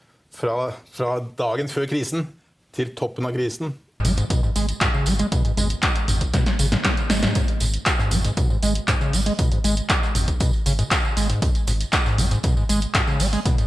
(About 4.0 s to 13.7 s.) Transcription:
4.05 analog synth bass G#1, acid bass G#3, mid tom, open hi-hat, tambourine
4.17 acid bass G#2, closed hi-hat, tambourine
4.30 acid bass B2, kick, closed hi-hat, tambourine
4.43 acid bass G#2, tambourine
4.56 analog synth bass G#1, acid bass G#3, open hi-hat, tambourine
4.69 closed hi-hat, tambourine
4.81 acid bass G#2, kick, clap, closed hi-hat, tambourine
4.94 acid bass C#3, tambourine
5.06 analog synth bass G#1, acid bass G#3, open hi-hat, tambourine
5.19 acid bass G#3, closed hi-hat, tambourine
5.32 acid bass B2, kick, closed hi-hat, tambourine
5.45 acid bass G#2, closed hi-hat, tambourine
5.57 analog synth bass G#1, acid bass G#3, mid tom, open hi-hat, tambourine
5.70 closed hi-hat, tambourine
5.82 kick, clap, closed hi-hat, tambourine
5.95 closed hi-hat, tambourine
6.08 analog synth bass G#1, mid tom, open hi-hat, tambourine
6.21 kick, closed hi-hat, tambourine
6.34 acid bass B2, kick, snare, closed hi-hat, tambourine
6.46 snare, closed hi-hat, tambourine
6.59 analog synth bass G#1, acid bass C#3, open hi-hat, tambourine
6.72 acid bass G#2, snare, closed hi-hat, tambourine
6.84 kick, snare, clap, closed hi-hat, tambourine
6.97 closed hi-hat, tambourine
7.10 analog synth bass G#1, acid bass G#3, snare, open hi-hat, tambourine
7.22 acid bass G#2, snare, closed hi-hat, tambourine
7.35 acid bass G#2, kick, closed hi-hat, tambourine
7.48 closed hi-hat, tambourine
7.60 analog synth bass G#1, acid bass G#2, closed hi-hat, open hi-hat, tambourine
7.74 closed hi-hat, tambourine
7.85 kick, snare, clap, closed hi-hat, tambourine
7.99 acid bass G#2, snare, tambourine
8.11 analog synth bass G#1, acid bass G#3, closed hi-hat, mid tom, open hi-hat, tambourine
8.24 acid bass G#2, snare, closed hi-hat, tambourine
8.37 acid bass B2, kick, closed hi-hat, tambourine
8.50 acid bass G#2, tambourine
8.63 analog synth bass G#1, acid bass G#3, closed hi-hat, open hi-hat, tambourine
8.75 closed hi-hat, tambourine
8.88 acid bass G#2, kick, snare, clap, closed hi-hat, tambourine
9.00 acid bass C#3, snare, tambourine
9.13 analog synth bass G#1, acid bass G#3, open hi-hat, tambourine
9.26 acid bass G#3, snare, closed hi-hat, tambourine
9.39 acid bass B2, kick, closed hi-hat, tambourine
9.51 acid bass G#2, closed hi-hat, tambourine
9.64 analog synth bass G#1, acid bass G#3, closed hi-hat, open hi-hat, tambourine
9.77 closed hi-hat, tambourine
9.89 kick, snare, clap, closed hi-hat, tambourine
10.03 snare, tambourine
10.15 analog synth bass G#1, closed hi-hat, mid tom, open hi-hat, tambourine
10.28 kick, closed hi-hat, tambourine
10.40 acid bass B2, kick, closed hi-hat, tambourine
10.53 closed hi-hat, tambourine
10.66 analog synth bass G#1, acid bass C#3, closed hi-hat, open hi-hat, tambourine
10.79 acid bass G#2, closed hi-hat, tambourine
10.91 kick, snare, clap, closed hi-hat, tambourine
11.05 tambourine
11.17 analog synth bass G#1, acid bass G#3, closed hi-hat, open hi-hat, tambourine
11.29 acid bass G#2, snare, closed hi-hat, tambourine
11.42 acid bass G#2, kick, closed hi-hat, tambourine
11.55 closed hi-hat, tambourine
11.67 analog synth bass G#1, acid bass G#2, closed hi-hat, open hi-hat, tambourine
11.81 closed hi-hat, tambourine
11.92 kick, snare, clap, closed hi-hat, tambourine
12.06 acid bass G#2, snare, tambourine
12.18 analog synth bass G#1, acid bass G#3, closed hi-hat, mid tom, open hi-hat, tambourine
12.31 acid bass G#2, snare, closed hi-hat, tambourine
12.43 acid bass B2, kick, closed hi-hat, tambourine
12.57 acid bass G#2, tambourine
12.69 analog synth bass G#1, acid bass G#3, closed hi-hat, open hi-hat, tambourine
12.82 closed hi-hat, tambourine
12.94 acid bass G#2, kick, snare, clap, closed hi-hat, tambourine
13.07 acid bass C#3, snare, tambourine
13.20 analog synth bass G#1, acid bass G#3, open hi-hat, tambourine
13.33 acid bass G#3, snare, closed hi-hat, tambourine
13.45 acid bass B2, kick, closed hi-hat, tambourine
13.58 acid bass G#2, closed hi-hat, tambourine

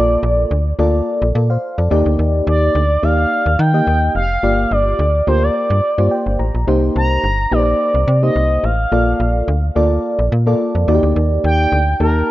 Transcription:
Already playing: fm bass A#1, fm electric piano A#3 F4 A4 D5, analog synth lead D5
0.23 fm bass A#1
0.51 fm bass D2
0.79 fm bass D2, fm electric piano A#3 F4 A4 D5
1.22 fm bass A#1
1.35 fm bass A#2, fm electric piano A4 D5
1.50 fm electric piano C5 F5
1.78 fm bass F2, fm electric piano A4 D5
1.90 fm bass D#2, fm electric piano A#3 D#4 G4 D5
2.06 fm bass D2
2.19 fm bass D#2
2.47 fm bass D#2, analog synth lead D5
2.75 fm bass D2
3.03 fm bass D#2, fm electric piano A#3 D#4 G4 D5, analog synth lead F5
3.46 fm bass D#2
3.59 fm bass D#3, analog synth lead G5
3.73 fm electric piano A#3 D#4 G4 D#5
3.87 fm bass D#2
4.15 fm bass F1, analog synth lead F5
4.43 fm bass G1, fm electric piano A#3 F4 G4 D5
4.71 fm bass G1, analog synth lead D5
4.99 fm bass D2
5.27 fm bass D2, fm electric piano A#3 F4 G4 A#4, analog synth lead C5
5.43 analog synth lead D5
5.70 fm bass G2
5.98 fm bass G2, fm electric piano A#3 F4 G4 C5
6.11 fm electric piano G5
6.26 fm bass G1
6.39 fm bass A1, fm electric piano A#5
6.55 fm bass A#1
6.67 fm bass C2, fm electric piano A#3 D#4 G4 C5
6.96 fm bass C2, analog synth lead A#5
7.24 fm bass G1
7.51 fm bass A#1, fm electric piano A#3 D#4 G4 B4, analog synth lead D5
7.59 fm electric piano C5
7.95 fm bass C2
8.08 fm bass C3
8.22 fm electric piano A#3 D#4 G4 C5, analog synth lead D#5
8.36 fm bass C2
8.64 fm bass A1, analog synth lead F5
8.92 fm bass A#1, fm electric piano A#3 F4 A4 D5
9.20 fm bass A#1
9.48 fm bass D2
9.75 fm bass D2, fm electric piano A#3 F4 A4 D5
10.19 fm bass A#1
10.32 fm bass A#2
10.46 fm electric piano A#3 F4 A4 D5
10.75 fm bass F2
10.88 fm bass D#2, fm electric piano A#3 D#4 F#4 D5
10.95 fm electric piano G4
11.03 fm bass D2
11.16 fm bass D#2
11.44 fm bass D#2, analog synth lead G5
11.72 fm bass D2
12.00 fm bass D#2, fm electric piano A#3 D#4 G4 A5, analog synth lead A#4

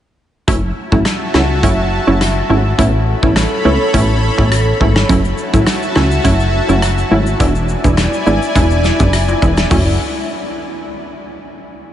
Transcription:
0.48 analog synth bass F#1, synth stab F#3 A3 C#4 E4, analog synth pad F#4 E5 A5, kick, closed hi-hat
0.92 analog synth bass A1, synth stab F#3 A3 C#4 E4, kick
1.05 cross-stick, snare, closed hi-hat
1.34 analog synth bass C#2, synth stab F#3 A3 C#4 E4, cross-stick, snare
1.63 analog synth bass F#1, synth stab F#3 A3 C#4 E4, kick, closed hi-hat
2.07 analog synth bass F#1, synth stab F#3 A3 C#4 E4
2.21 cross-stick, snare, closed hi-hat
2.49 analog synth bass G#1, synth stab F#3 A3 C#4 E4
2.78 analog synth bass A1, synth stab A3 B3 C#4 E4, analog synth pad A4 C#5 B5, kick, closed hi-hat
3.22 analog synth bass A1, synth stab A3 B3 C#4 E4, kick
3.36 cross-stick, snare, closed hi-hat
3.65 analog synth bass C#2, synth stab A3 B3 C#4 E4
3.94 analog synth bass A1, synth stab A3 B3 C#4 E4, kick, closed hi-hat
4.38 analog synth bass A1, synth stab A3 B3 C#4 E4, kick
4.52 cross-stick, closed hi-hat
4.80 analog synth bass G#1, synth stab A3 B3 C#4 E4, kick
4.96 cross-stick, snare
5.09 analog synth bass F#1, synth stab F#3 A3 C#4 E4, analog synth pad F#4 E5 A5, kick, closed hi-hat, shaker
5.25 shaker
5.38 shaker
5.53 analog synth bass A1, synth stab F#3 A3 C#4 E4, kick, shaker
5.67 cross-stick, snare, closed hi-hat, shaker
5.83 shaker
5.96 analog synth bass C#2, synth stab F#3 A3 C#4 E4, cross-stick, snare
6.12 shaker
6.24 analog synth bass F#1, synth stab F#3 A3 C#4 E4, kick, closed hi-hat, shaker
6.40 shaker
6.68 analog synth bass F#1, synth stab F#3 A3 C#4 E4, shaker
6.82 cross-stick, closed hi-hat, shaker
6.98 shaker
7.11 analog synth bass G#1, synth stab F#3 A3 C#4 E4
7.27 shaker
7.40 analog synth bass E1, synth stab G#3 B3 D4 E4, analog synth pad E4 D5 G#5, kick, closed hi-hat, shaker
7.55 shaker
7.69 shaker
7.84 analog synth bass E1, synth stab G#3 B3 D4 E4, kick, shaker
7.97 cross-stick, snare, closed hi-hat, shaker
8.13 shaker
8.26 analog synth bass G#1, synth stab G#3 B3 D4 E4, shaker
8.42 shaker
8.55 analog synth bass E1, synth stab G#3 B3 D4 E4, kick, closed hi-hat, shaker
8.71 shaker
8.84 snare, shaker
9.00 analog synth bass F#1, synth stab G#3 B3 D4 E4, kick, shaker
9.13 cross-stick, closed hi-hat, shaker
9.28 high timbale, shaker
9.42 analog synth bass E1, synth stab G#3 B3 D4 E4, kick, shaker
9.57 cross-stick, snare, shaker
9.71 analog synth bass F#1, synth stab F#3 A3 C#4 E4, kick, floor tom, open hi-hat, shaker

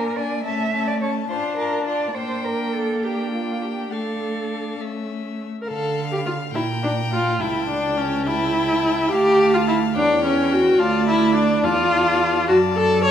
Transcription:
Already playing: viola A#3, violin D4 G#5, cello A#4
0.17 violin D4 G#5, cello D5
0.45 viola A3, violin C#4 A5, cello E5
0.73 violin C#4 A5
0.88 cello D5
1.01 violin C#4 A5, cello C#5
1.29 viola D4, violin F4 A5, cello C5
1.57 violin F4 A5, cello A#4
1.86 violin F4 A5, cello D5
2.15 viola A#3, violin D4 G5, cello C5
2.45 cello A#4
2.74 cello A4
3.02 violin D4 G5, cello G4
3.32 cello F4
3.62 cello G4
3.92 viola A3, violin D4 F5, cello A4
4.80 viola A3, violin C#4 E5
5.61 viola A#4
5.68 cello D3, viola A4, violin F5
6.12 viola G4
6.26 viola F4
6.54 cello A#2, viola E4, violin G5 A#5
6.83 viola D4
7.13 viola F4
7.40 cello C#2, viola E4, violin G5 A5
7.69 viola D4
7.97 viola C#4
8.27 viola E4, violin G5 A5
9.11 cello D2, viola G4, violin F5 A5
9.54 viola F4
9.68 viola E4
9.95 cello E2, viola D4, violin C#5 G5
10.24 viola C#4
10.52 viola F#4
10.79 cello D2, viola F4, violin D5 A5
11.08 viola E4
11.36 viola D4
11.64 cello E2, viola F4, violin D5 A5
12.48 cello F#2, viola F#4, violin D5 A5
12.77 viola A4
13.05 viola C#5

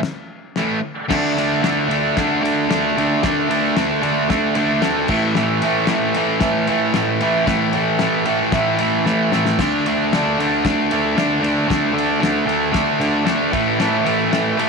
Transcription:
0.03 snare, crash
0.56 distorted electric guitar A2 E3 A3, snare, crash
1.08 distorted electric guitar D3 A3 D4, kick, snare, crash
1.38 distorted electric guitar D3 A3 D4, ride
1.63 distorted electric guitar D3 A3 D4, snare, ride
1.89 distorted electric guitar D3 A3 D4, ride
2.17 distorted electric guitar D3 A3 D4, kick, snare, ride
2.42 distorted electric guitar D3 A3 D4, ride
2.69 distorted electric guitar D3 A3 D4, snare, ride
2.97 distorted electric guitar D3 A3 D4, ride
3.23 distorted electric guitar D3 A3 D4, kick, snare, ride
3.49 distorted electric guitar D3 A3 D4, ride
3.76 distorted electric guitar D3 A3 D4, snare, ride
4.02 distorted electric guitar D3 A3 D4, ride
4.29 distorted electric guitar D3 A3 D4, kick, snare, ride
4.55 distorted electric guitar D3 A3 D4, ride
4.82 distorted electric guitar D3 A3 D4, snare, ride
5.08 distorted electric guitar A2 E3 A3, kick, crash
5.35 distorted electric guitar A2 E3 A3, snare
5.62 distorted electric guitar A2 E3 A3, ride
5.87 distorted electric guitar A2 E3 A3, snare, ride
6.14 distorted electric guitar A2 E3 A3, ride
6.40 distorted electric guitar A2 E3 A3, kick, snare, ride
6.67 distorted electric guitar A2 E3 A3, ride
6.94 distorted electric guitar A2 E3 A3, snare, ride
7.21 distorted electric guitar A2 E3 A3, ride
7.46 distorted electric guitar A2 E3 A3, kick, snare, ride
7.73 distorted electric guitar A2 E3 A3, ride
7.99 distorted electric guitar A2 E3 A3, snare, ride
8.25 distorted electric guitar A2 E3 A3, ride
8.52 distorted electric guitar A2 E3 A3, kick, snare, ride
8.78 distorted electric guitar A2 E3 A3, ride
9.06 distorted electric guitar A2 E3 A3, snare
9.32 distorted electric guitar A2 E3 A3, snare
9.46 snare
9.59 distorted electric guitar D3 A3 D4, kick, snare, crash
9.86 distorted electric guitar D3 A3 D4, ride
10.13 distorted electric guitar D3 A3 D4, snare, ride
10.38 distorted electric guitar D3 A3 D4, ride
10.64 distorted electric guitar D3 A3 D4, kick, snare, ride
10.91 distorted electric guitar D3 A3 D4, ride
11.16 distorted electric guitar D3 A3 D4, snare, ride
11.41 distorted electric guitar D3 A3 D4, ride
11.68 distorted electric guitar D3 A3 D4, kick, snare, ride
11.93 distorted electric guitar D3 A3 D4
11.98 ride
12.20 distorted electric guitar D3 A3 D4, snare, ride
12.46 distorted electric guitar D3 A3 D4, ride
12.72 distorted electric guitar D3 A3 D4, kick, snare, ride
13.00 distorted electric guitar D3 A3 D4, ride
13.25 distorted electric guitar D3 A3 D4, snare, ride
13.52 distorted electric guitar A2 E3 A3, kick, ride
13.80 distorted electric guitar A2 E3 A3, snare, ride
14.05 distorted electric guitar A2 E3 A3, ride
14.32 distorted electric guitar A2 E3 A3, snare, ride
14.58 distorted electric guitar A2 E3 A3, ride

